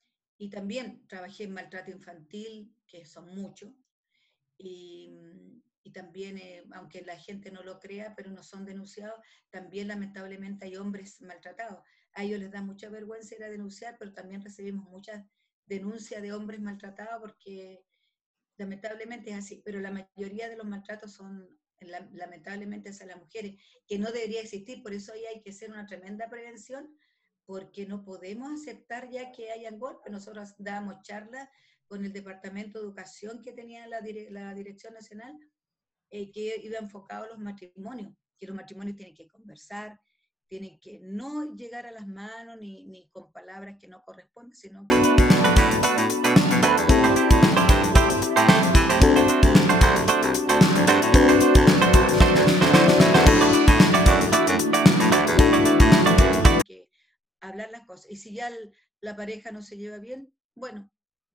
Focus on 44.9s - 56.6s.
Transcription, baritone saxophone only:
45.18 45.38 B2 medium
45.57 45.77 A2 medium
45.98 46.07 A2 medium
46.24 46.33 B2 medium
46.51 46.60 B2 medium
46.63 46.74 D2 medium
46.77 46.86 E2 medium
46.89 47.09 A2 medium
47.31 47.50 A2 medium
47.69 47.89 G2 medium
48.36 48.45 A2 medium
48.48 48.59 A3 loud
48.75 48.86 E3 medium
48.90 48.99 A2 medium
49.02 49.22 D2 loud
49.43 49.63 D2 medium
49.81 50.01 C2 medium
50.22 50.31 C2 medium
50.49 50.58 D2 medium
50.76 50.85 D2 medium
50.87 50.98 G2 medium
51.02 51.11 A2 medium
51.14 51.34 D2 loud
51.55 51.75 D2 medium
51.94 52.14 C2 medium
52.35 52.44 D2 medium
52.61 52.70 D2 medium
52.73 52.84 D3 medium
53.00 53.11 A2 medium
53.15 53.24 E2 medium
53.27 53.46 A2 medium
53.68 53.88 A2 loud
54.06 54.26 F#2 medium
54.47 54.56 F#2 medium
55.00 55.09 A2 medium
55.12 55.23 D2 medium
55.27 55.36 E2 medium
55.39 55.59 A2 loud
55.80 56.00 A2 loud
56.19 56.38 F#2 medium

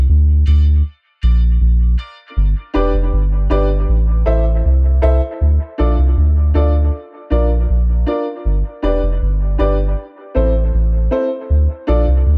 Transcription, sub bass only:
0.09 0.44 D2 loud
0.47 0.82 D2 loud
1.23 1.58 A#1 loud
1.61 1.96 A#1 loud
2.37 2.54 G1 loud
2.75 2.93 E1 medium
2.94 3.11 F1 medium
3.13 3.48 G1 loud
3.51 3.86 G1 loud
3.89 4.24 A1 loud
4.27 4.62 A1 loud
4.65 5.00 C2 loud
5.03 5.21 C2 loud
5.41 5.59 D2 loud
5.80 5.97 A#1 medium
5.98 6.16 C2 medium
6.17 6.53 D2 medium
6.55 6.90 D2 medium
7.31 7.67 A#1 loud
7.70 8.05 A#1 loud
8.45 8.63 G1 loud
8.83 9.01 E1 medium
9.03 9.20 F1 medium
9.22 9.57 G1 medium
9.60 9.95 G1 medium
10.36 10.71 A1 loud
10.74 11.09 A1 loud
11.50 11.68 D2 loud
11.89 12.06 A#1 medium
12.08 12.25 C2 medium
12.26 12.37 D2 medium

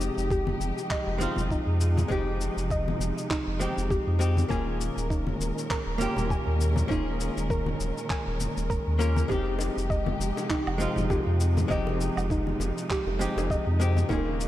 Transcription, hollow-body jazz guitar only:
0.00 1.17 G#3 medium
0.00 1.17 C4 medium
0.00 1.18 D#4 medium
0.00 1.18 G4 medium
1.18 2.06 G#3 medium
1.18 2.07 C4 medium
1.18 2.07 D#4 medium
1.18 2.08 F4 loud
2.08 3.56 G#3 medium
2.08 3.57 C4 medium
2.08 3.57 D#4 medium
2.08 3.58 G4 medium
3.59 4.17 G#3 medium
3.59 4.17 C4 medium
3.59 4.17 D#4 medium
3.59 4.18 G4 medium
4.19 4.47 G#3 medium
4.19 4.47 C4 medium
4.19 4.47 D#4 medium
4.19 4.47 G4 medium
4.49 5.96 A#3 medium
4.49 5.97 C#4 medium
4.49 5.98 F4 medium
4.49 5.98 G#4 medium
5.98 6.86 A#3 medium
5.98 6.87 C#4 medium
5.98 6.87 F4 medium
5.98 6.88 G4 loud
6.88 8.36 A#3 medium
6.88 8.37 C#4 medium
6.88 8.37 F4 medium
6.88 8.38 G#4 medium
8.99 9.26 A#3 medium
8.99 9.27 C#4 medium
8.99 9.27 F4 medium
8.99 9.27 A#4 loud
9.28 10.76 G#3 medium
9.28 10.77 C4 medium
9.28 10.77 D#4 medium
9.28 10.78 G4 medium
10.78 11.66 G#3 medium
10.78 11.67 C4 medium
10.78 11.67 D#4 medium
10.78 11.68 F4 medium
11.68 13.16 G#3 medium
11.68 13.16 C4 medium
11.68 13.17 D#4 medium
11.68 13.18 G4 medium
13.19 13.77 G#3 medium
13.19 13.77 C4 medium
13.19 13.77 D#4 medium
13.19 13.78 G4 medium
13.80 14.07 G#3 medium
13.80 14.07 C4 medium
13.80 14.07 D#4 medium
13.80 14.08 G4 medium
14.09 14.48 A#3 medium
14.09 14.48 C#4 medium
14.09 14.48 F4 medium
14.09 14.48 G#4 medium

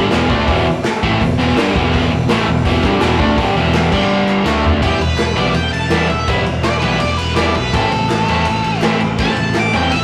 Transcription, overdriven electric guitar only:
0.00 0.11 G2 loud
0.00 0.12 D3 loud
0.00 0.12 G3 loud
0.12 0.30 E2 medium
0.12 0.29 B2 medium
0.12 0.30 E3 loud
0.29 0.47 D3 loud
0.29 0.48 A3 loud
0.29 0.49 D4 loud
0.47 0.66 E2 medium
0.47 0.66 B2 loud
0.47 0.66 E3 loud
1.03 1.21 A2 medium
1.03 1.21 E3 medium
1.03 1.21 A3 medium
1.21 1.36 E2 medium
1.21 1.36 B2 medium
1.38 1.57 E2 medium
1.38 1.57 B2 medium
1.38 1.57 E3 loud
1.58 1.75 G2 loud
1.58 1.76 D3 loud
1.58 1.76 G3 loud
1.75 1.91 E2 medium
1.75 1.91 B2 loud
1.75 1.92 E3 loud
1.92 2.10 E2 loud
1.92 2.11 B2 loud
1.92 2.11 E3 loud
2.11 2.26 E2 medium
2.11 2.26 B2 medium
2.30 2.47 A2 loud
2.30 2.48 E3 loud
2.30 2.48 A3 loud
2.48 2.62 E2 medium
2.48 2.62 B2 medium
2.65 2.83 E2 medium
2.65 2.83 B2 loud
2.65 2.84 E3 loud
2.83 3.00 G2 loud
2.83 3.01 D3 loud
2.83 3.02 G3 loud
3.00 3.19 E2 medium
3.00 3.18 B2 loud
3.00 3.18 E3 loud
3.18 3.36 D3 loud
3.18 3.37 A3 loud
3.18 3.37 D4 loud
3.37 3.55 G2 medium
3.37 3.55 D3 medium
3.37 3.56 G3 loud
3.56 3.91 E2 loud
3.56 3.92 B2 medium
3.56 3.92 E3 loud
3.91 4.46 G2 medium
3.91 4.43 D3 loud
3.91 4.45 G3 loud
4.44 4.81 D3 medium
4.44 4.82 A3 loud
4.44 4.82 D4 medium
4.82 4.97 E3 medium
4.82 4.98 G3 medium
4.82 4.97 B3 medium
4.82 4.98 E4 loud
5.36 5.52 E3 medium
5.36 5.52 G3 medium
5.36 5.52 B3 loud
5.36 5.52 E4 loud
5.91 6.06 E3 medium
5.91 6.07 G3 medium
5.91 6.07 B3 medium
5.91 6.07 E4 loud
6.28 6.43 E3 medium
6.28 6.43 G3 medium
6.28 6.43 B3 medium
6.28 6.44 E4 loud
6.83 6.98 E3 medium
6.83 6.98 G3 medium
6.83 6.99 B3 medium
6.83 6.99 E4 loud
7.37 7.52 E3 loud
7.37 7.52 G3 medium
7.37 7.53 B3 medium
7.37 7.53 E4 medium
7.73 7.89 A2 medium
7.73 7.89 E3 medium
7.73 7.89 A3 loud
7.73 7.89 C4 loud
7.73 7.90 E4 loud
8.29 8.44 A2 medium
8.29 8.44 E3 medium
8.29 8.44 A3 medium
8.29 8.44 C4 medium
8.29 8.45 E4 loud
8.83 8.98 A2 medium
8.83 8.98 E3 medium
8.83 8.99 A3 loud
8.83 8.99 C4 medium
8.83 8.99 E4 loud
9.20 9.35 A2 medium
9.20 9.35 E3 medium
9.20 9.35 A3 medium
9.20 9.36 C4 medium
9.20 9.36 E4 medium
9.73 9.89 A2 medium
9.73 9.89 E3 medium
9.73 9.89 A3 medium
9.73 9.90 C4 medium
9.73 9.90 E4 medium

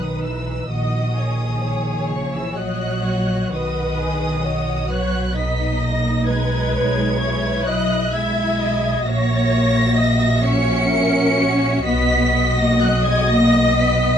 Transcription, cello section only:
0.00 0.23 D#3 medium
0.24 0.71 E3 medium
0.71 2.07 D#3 medium
2.10 2.34 C#3 medium
2.34 2.57 E3 medium
2.58 3.50 F#3 medium
3.51 4.88 D#3 medium
4.88 5.34 F#3 medium
5.34 5.79 B3 medium
5.80 6.27 A#3 medium
6.27 7.66 G#3 medium
7.67 8.12 F#3 medium
8.13 9.02 G#3 medium
9.04 10.41 A#3 loud
10.45 11.83 C#4 loud
11.86 12.56 B3 loud
12.58 12.81 A#3 loud
12.83 13.06 F#3 medium
13.07 13.31 G#3 loud
13.31 13.78 A#3 loud
13.80 14.18 B3 loud

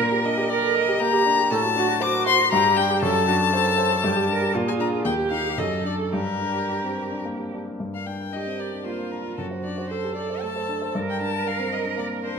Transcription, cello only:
0.00 0.49 A#4 medium
0.50 0.99 A#4 medium
1.01 1.50 G4 medium
1.52 1.60 A4 medium
1.77 2.01 F#4 medium
2.02 2.51 F#4 medium
2.53 3.01 G4 medium
3.03 3.27 A4 medium
3.28 3.36 F#4 medium
3.52 4.05 A4 medium
4.04 4.29 G4 medium
4.29 4.57 A#4 medium
4.55 5.05 F4 medium
5.05 5.60 G4 medium
5.58 6.14 A4 medium
6.13 7.53 G4 medium
8.33 8.82 G4 soft
8.86 9.40 F4 soft
9.38 9.92 F#4 soft
9.91 10.97 A4 medium
10.96 12.38 A#4 medium

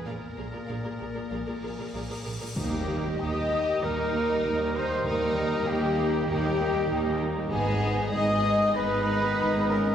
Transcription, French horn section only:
0.05 2.21 A#3 medium
2.56 3.16 G4 medium
3.20 3.82 D#5 medium
3.83 4.73 A#4 medium
4.75 5.06 C5 medium
5.06 5.66 A#4 loud
5.69 6.26 G4 loud
6.27 7.18 G4 loud
7.48 8.08 G#4 loud
8.10 8.73 D#5 loud
8.72 9.65 B4 loud
9.66 9.95 A#4 medium

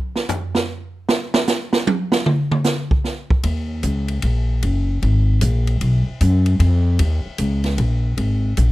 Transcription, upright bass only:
3.44 3.83 D#2 medium
3.83 4.22 C#2 medium
4.23 4.62 A#1 medium
4.63 5.01 F#1 medium
5.02 5.41 G#1 medium
5.42 5.80 A#1 medium
5.81 6.05 B1 medium
6.07 muted upright bass stroke soft
6.21 6.59 F#2 medium
6.59 6.98 F2 medium
6.99 7.23 D#2 medium
7.25 muted upright bass stroke soft
7.39 7.78 C#2 medium
7.78 8.17 A#1 medium
8.17 8.56 G#1 medium
8.57 8.71 A#1 medium

